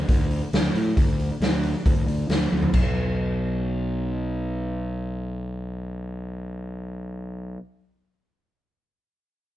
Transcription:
0.08 picked electric bass D2, kick, open hi-hat
0.31 open hi-hat
0.53 picked electric bass D2, snare, open hi-hat
0.75 picked electric bass A2, open hi-hat
0.97 picked electric bass D2, kick, open hi-hat
1.20 open hi-hat
1.41 picked electric bass D2, snare, open hi-hat
1.63 open hi-hat
1.86 picked electric bass D2, kick, open hi-hat
2.07 picked electric bass D2, open hi-hat
2.29 picked electric bass D2, snare, open hi-hat
2.52 picked electric bass D2, high tom
2.62 floor tom
2.73 picked electric bass B1, kick, crash

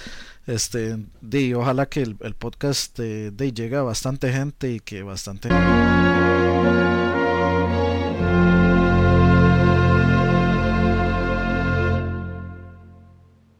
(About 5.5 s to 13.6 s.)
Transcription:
Already playing: double bass section F1, cello section F2, harp F3 F4 F5, viola section C#4, oboe C#4, violin section F4 A#4
5.67 viola section A#3, violin section C#4 C#5, harp F4
6.13 cello section F2, viola section C#4, violin section F4 A#4, harp A#4
6.63 viola section A#3, violin section C#4 C#5, harp F4, oboe F4
7.12 cello section F2, viola section C#4, violin section F4 A#4, oboe A#4, harp F5
7.66 viola section A#3, violin section C#4 C#5, harp A#4
8.18 double bass section F1, cello section F2, harp F3, viola section A3, oboe F4, violin section F4 C5
8.26 harp C4
8.33 harp F4
8.40 harp A4
8.47 harp F5

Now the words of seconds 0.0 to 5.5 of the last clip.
este, di, ojalá que el, el podcast de llegue a bastante gente y que bastante